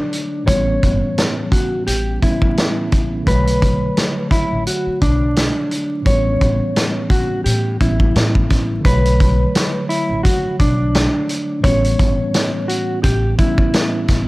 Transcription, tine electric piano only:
0.00 0.41 D3 medium
0.00 0.43 F#3 medium
0.00 0.44 A3 medium
0.00 0.45 C#5 medium
0.44 2.16 A2 medium
0.44 2.17 E3 medium
0.44 2.18 G3 medium
0.49 2.19 B3 medium
0.49 2.20 C#4 medium
2.21 3.26 A2 soft
2.21 3.27 E3 soft
2.21 3.27 G3 soft
2.21 3.28 B3 soft
2.21 3.28 C#4 medium
3.22 6.00 D3 medium
3.22 6.01 F#3 medium
3.27 6.02 A3 medium
3.27 6.03 C#5 medium
6.02 7.74 A2 medium
6.02 7.75 E3 medium
6.02 7.76 G3 medium
6.07 7.77 B3 medium
6.07 7.78 C#4 medium
7.79 8.84 A2 soft
7.79 8.85 E3 soft
7.79 8.85 G3 soft
7.79 8.85 B3 soft
7.79 8.86 C#4 medium
8.81 11.58 D3 medium
8.81 11.59 F#3 medium
8.85 11.60 A3 medium
8.85 11.61 C#5 medium
11.60 13.33 A2 medium
11.60 13.34 E3 medium
11.60 13.35 G3 medium
11.65 13.35 B3 medium
11.65 13.36 C#4 medium
13.37 14.27 A2 soft
13.37 14.27 E3 soft
13.37 14.27 G3 soft
13.37 14.27 B3 soft
13.37 14.27 C#4 medium

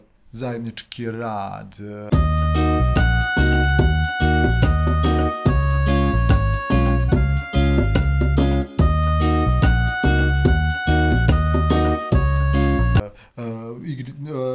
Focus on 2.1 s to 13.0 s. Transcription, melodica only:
2.13 2.99 D#5 loud
2.98 3.79 F#5 loud
3.80 4.66 F#5 loud
4.63 5.49 D#5 loud
5.48 6.29 C#5 loud
6.31 7.04 C#5 loud
7.08 7.13 F#5 medium
7.16 8.35 F5 medium
8.81 9.66 D#5 loud
9.63 10.45 F#5 loud
10.47 11.25 F#5 loud
11.32 12.09 D#5 loud
12.15 12.99 C#5 medium

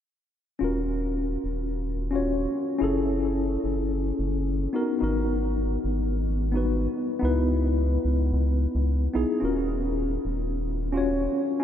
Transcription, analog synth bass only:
0.61 1.37 D#1 medium
1.44 2.47 D#1 medium
2.81 3.57 F#1 medium
3.64 4.12 F#1 medium
4.19 4.67 F#1 medium
5.02 5.78 G#1 loud
5.84 6.88 G#1 medium
7.22 7.98 C#2 medium
8.05 8.32 C#2 medium
8.33 8.67 C#2 medium
8.75 9.08 C#2 medium
9.15 9.25 B1 medium
9.42 10.18 D#1 medium
10.25 11.28 D#1 medium

